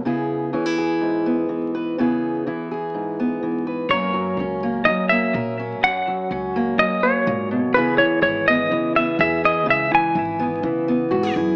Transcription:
<<
  \new Staff \with { instrumentName = "Clean electric guitar" } { \time 4/4 \key fis \mixolydian \tempo 4 = 125 r1 | r1 | cis''2 dis''8 e''4. | fis''2 dis''8 cis''4 r8 |
b'8 cis''8 cis''8 dis''4 e''8 e''8 dis''8 | e''8 gis''2. r8 | }
  \new Staff \with { instrumentName = "Steel-string acoustic guitar" } { \time 4/4 \key fis \mixolydian << { <b e' gis'>4 cis'16 e'16 gis'4 b4 b'8 | <b e' gis'>4 e'8 gis'4 b4 b'8 | <fis ais cis' ais'>4 cis'8 ais4 ais8 ais'8 cis'8~ | cis'4 cis'8 ais4 ais4. |
<e b e' gis'>4 e'8 b4 b8 gis'8 e'8 | r4 e'8 b4 b8 fis'16 gis'16 e'8 | } \\ { cis4 e4 gis,4 e4 | cis4 e4 gis,4 e4 | fis,8 fis4. fis2 | fis,8 fis4. fis4 ais,8 b,8 |
cis8 e4. e2 | cis8 e4. e2 | } >> }
  \new Staff \with { instrumentName = "Upright bass" } { \clef bass \time 4/4 \key fis \mixolydian r1 | r1 | fis,4 cis,4 fis4 ais,4 | fis,4 cis,4 fis4 gis,4 |
cis,4 gis,,4 cis4 e,4 | cis,4 gis,,4 cis4 gis,8 fis,8 | }
>>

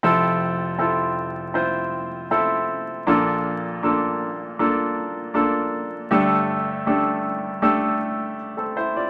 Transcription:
<<
  \new Staff \with { instrumentName = "Grand piano" } { \time 4/4 \key f \major \tempo 4 = 79 <c' e' f' a'>4 <c' e' f' a'>4 <c' e' f' c''>4 <c' e' f' a'>4 | <bes d' f' a'>4 <bes d' f' a'>4 <bes d' f' a'>4 <bes d' f' a'>4 | <a d' g' a'>4 <a d' g' a'>4 <a d' g' a'>4 r16 <c' a'>16 <e' c''>16 <f' d''>16 | }
  \new Staff \with { instrumentName = "Grand piano" } { \clef bass \time 4/4 \key f \major <f,, f,>1 | <bes,, bes,>1 | <g,, g,>1 | }
>>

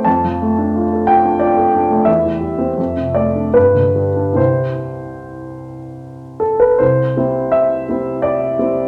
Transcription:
<<
  \new Staff \with { instrumentName = "Upright piano" } { \time 3/4 \key c \major \tempo 4 = 83 a''4. g''8 d''4 | e''4. d''8 b'4 | c''2~ c''8 a'16 b'16 | c''4 e''4 d''4 | }
  \new Staff \with { instrumentName = "Upright piano" } { \time 3/4 \key c \major f,16 f16 a16 d'16 f'16 a'16 f'16 d'16 f'16 a'16 d'16 a16 | e,16 e16 g16 c'16 f,16 c16 a16 d'16 g,16 d16 g16 d'16 | <c, g c' e'>2. | c,8 <g c' e'>4 <g c' e'>4 <g c' e'>8 | }
>>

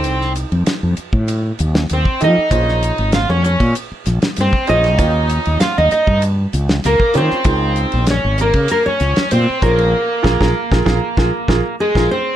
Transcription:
<<
  \new Staff \with { instrumentName = "Nylon-string guitar" } { \time 4/4 \key bes \dorian \tempo 4 = 97 c''8 r2 r8 c''8 ees''8~ | ees''4 f''16 des''16 des''8 r4 c''8 ees''8~ | ees''4 f''16 ees''16 ees''8 r4 bes'8 c''8~ | c''4 des''8 bes'8 bes'16 des''8. c''8 bes'8~ |
bes'2. aes'8 c''8 | }
  \new Staff \with { instrumentName = "Grand piano" } { \time 4/4 \key bes \dorian <ees' g' a' c''>4 r2 r8 <ees' g' a' ees''>8 | <des' f' aes' c''>4. r2 <des' f' aes' c''>8 | <des' f' g' bes'>4. r2 <des' f' g' bes'>8 | <ees' f' aes' bes'>4. r2 <des' f' aes' c''>8 |
r8 <f' aes' bes'>16 <f' aes' bes'>16 r16 <f' aes' bes'>16 <f' aes' bes'>16 r16 <f' aes' bes'>16 r16 <f' aes' bes'>16 r8 <f' aes' bes'>16 r8 | }
  \new Staff \with { instrumentName = "Overdriven electric guitar" } { \time 4/4 \key bes \dorian c'8 r2 r8 c'8 ees'8~ | ees'4 f'16 des'16 des'8 r4 c'8 ees'8~ | ees'4 f'16 ees'16 ees'8 r4 bes8 c'8~ | c'4 des'8 bes8 bes16 des'8. c'8 bes8~ |
bes2. aes8 c'8 | }
  \new Staff \with { instrumentName = "Fretless electric bass" } { \clef bass \time 4/4 \key bes \dorian c,8. f,16 r16 f,16 r16 a,8. ees,8 ees,16 r16 f16 r16 | bes,,8. aes,,8 f,8 bes,16 r8 bes,,16 r16 g,16 r16 bes,,8 | ees,8. ees,16 r16 ees,16 r16 g,8. des,8 des,16 r16 ees16 r16 | des,8. bes,,8 aes,,8 des16 r8 des,16 r16 bes,16 r16 bes,,8 |
r8 bes,,16 bes,,16 r16 bes,,16 bes,,16 r16 bes,,16 r16 bes,,16 r8 bes,,16 r8 | }
  \new DrumStaff \with { instrumentName = "Drums" } \drummode { \time 4/4 <hhp cymr>16 sn16 <hhp cymr>16 cymr16 <hhp cymr sn>8 <hhp cymr>16 bd16 <hhp cymr>8 <hhp cymr>16 sn16 <hhp cymr>16 bd16 <hhp cymr>8 | <hhp bd cymr>16 sn16 <hhp cymr>16 cymr16 <hhp cymr sn>8 <hhp cymr>16 <bd cymr>16 <hhp cymr>8 <hhp cymr sn>16 <cymr sn>16 <hhp cymr>16 bd16 <hhp cymr>16 <cymr sn>16 | <hhp bd cymr>8 <hhp cymr>16 cymr16 <hhp cymr sn>8 <hhp cymr>16 bd16 <hhp cymr>8 <hhp cymr>16 sn16 <hhp cymr>16 bd16 <hhp cymr>16 sn16 | <hhp bd cymr>8 <hhp cymr>16 cymr16 <hhp cymr sn>8 <hhp cymr>16 <bd cymr>16 <hhp cymr>8 <hhp cymr sn>16 <cymr sn>16 <hhp cymr>8 <hhp bd cymr>16 cymr16 |
r8 <bd sn>16 <bd sn>16 r16 <bd sn>16 <bd sn>8 <bd sn>8 <bd sn>8 r16 <bd sn>8. | }
>>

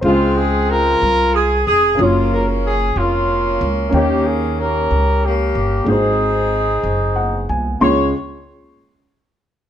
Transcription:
<<
  \new Staff \with { instrumentName = "Horn section" } { \time 6/8 \key des \major \tempo 4. = 62 << { f'8 aes'8 bes'4 aes'8 aes'8 | f'8 bes'8 aes'8 f'4 r8 | g'8 aes'8 bes'4 g'4 | aes'2~ aes'8 r8 |
des''8 r2 r8 | } \\ { <aes c'>4 f'4. r8 | <bes des'>4. <bes des'>4. | <bes des'>4 <des' g'>4 <bes des'>4 | <c' ees'>2~ <c' ees'>8 r8 |
r2. | } >> }
  \new Staff \with { instrumentName = "Upright piano" } { \time 6/8 \key des \major <aes f' aes' c'' f''>2. | <ges bes des' f' des''>2. | <bes des' ees' des'' g''>2. | <aes c' ees' ges' c''>2. |
<aes des' f' c'''>8 r2 r8 | }
  \new Staff \with { instrumentName = "Upright piano" } { \clef bass \time 6/8 \key des \major des4. r4. | r2. | ees4. r4. | aes,4. r8 ges''8 aes''8 |
des,8 r2 r8 | }
  \new Staff \with { instrumentName = "Upright bass" } { \clef bass \time 6/8 \key des \major des,4. c,4 f,,8 | ges,,4. f,,4 des,8 | ees,4. des,4 g,,8 | aes,,4. ges,,4 c,8 |
des,8 r2 r8 | }
>>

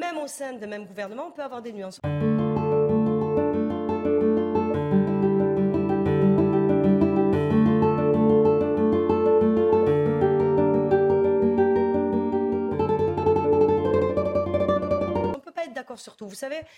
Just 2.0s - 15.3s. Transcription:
\new Staff \with { instrumentName = "Nylon-string guitar" } { \time 4/4 \key d \minor \tempo 4 = 91 << { r1 | r1 | r1 | r1 |
r32 a'32 a'32 a'32 r32 a'32 a'32 a'32 r32 a'32 a'32 a'32 r32 c''32 c''32 c''32 r32 d''32 d''32 d''32 r32 d''32 d''32 d''32 r32 d''32 d''32 d''32 r32 bes'32 bes'32 r32 | } \\ { d16 a16 f'16 a'16 d'16 a16 f'16 a'16 d'16 a16 f'16 a'16 d'16 a16 f'16 a'16 | d16 g16 e'16 g'16 d'16 g16 e'16 g'16 d16 g16 e'16 g'16 d'16 g16 e'16 g'16 | d16 a16 f'16 a'16 d'16 a16 f'16 a'16 d'16 a16 f'16 a'16 d'16 a16 f'16 a'16 | d16 bes16 g'16 bes'16 d'16 bes16 g'16 bes'16 d'16 bes16 g'16 bes'16 d'16 bes16 g'16 bes'16 |
d8 f'8 d'8 f'8 d'8 f'8 d'8 f'8 | } >> }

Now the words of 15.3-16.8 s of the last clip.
On ne peut pas être d'accord sur tout. Vous savez,